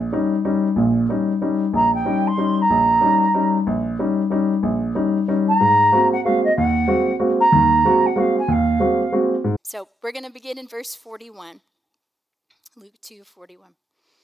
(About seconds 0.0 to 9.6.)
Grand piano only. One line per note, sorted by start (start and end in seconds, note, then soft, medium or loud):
0.12 0.34 G3 soft
0.12 0.34 C#4 soft
0.12 0.35 D#4 medium
0.45 0.67 G3 soft
0.45 0.67 C#4 soft
0.45 0.67 D#4 medium
0.76 1.04 A#1 medium
0.76 1.05 A#2 medium
1.09 1.31 G3 soft
1.09 1.31 C#4 soft
1.09 1.31 D#4 medium
1.41 1.63 G3 soft
1.41 1.63 C#4 soft
1.41 1.63 D#4 medium
1.73 2.01 A#1 medium
2.05 2.27 G3 soft
2.05 2.28 C#4 soft
2.05 2.28 D#4 medium
2.38 2.60 G3 soft
2.38 2.60 C#4 soft
2.38 2.60 D#4 medium
2.70 2.98 A#1 medium
3.01 3.23 G3 soft
3.01 3.24 C#4 soft
3.01 3.24 D#4 medium
3.34 3.56 G3 soft
3.34 3.56 C#4 soft
3.34 3.56 D#4 medium
3.67 3.95 A#1 medium
3.99 4.21 G3 soft
3.99 4.21 C#4 soft
3.99 4.21 D#4 medium
4.30 4.52 G3 soft
4.30 4.53 C#4 soft
4.30 4.53 D#4 medium
4.63 4.91 A#1 medium
4.95 5.17 G3 soft
4.95 5.17 C#4 soft
4.95 5.17 D#4 medium
5.28 5.50 G3 soft
5.28 5.49 C#4 soft
5.28 5.50 D#4 soft
5.61 5.88 G#2 medium
5.92 6.13 G#3 medium
5.92 6.13 A#3 soft
5.92 6.14 C4 soft
5.92 6.14 F#4 medium
6.25 6.46 G#3 medium
6.25 6.46 A#3 soft
6.25 6.46 C4 soft
6.25 6.46 F#4 medium
6.58 6.85 D#2 medium
6.88 7.09 G#3 medium
6.88 7.09 A#3 soft
6.88 7.09 C4 soft
6.88 7.10 F#4 medium
7.20 7.41 G#3 medium
7.20 7.41 A#3 soft
7.20 7.42 C4 soft
7.20 7.41 F#4 medium
7.52 7.80 D#2 medium
7.52 7.80 D#3 medium
7.85 8.06 G#3 medium
7.85 8.06 A#3 soft
7.85 8.06 C4 soft
7.85 8.07 F#4 medium
8.16 8.38 G#3 medium
8.16 8.38 A#3 soft
8.16 8.38 C4 soft
8.16 8.38 F#4 medium
8.48 8.76 D#2 medium
8.80 9.02 G#3 soft
8.80 9.02 A#3 soft
8.80 9.02 C4 soft
8.80 9.02 F#4 medium
9.12 9.34 G#3 medium
9.12 9.34 A#3 soft
9.12 9.34 C4 soft
9.12 9.34 F#4 medium
9.44 9.57 G#2 medium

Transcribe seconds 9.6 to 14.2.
So we're going to begin in verse 41, Luke 2 41.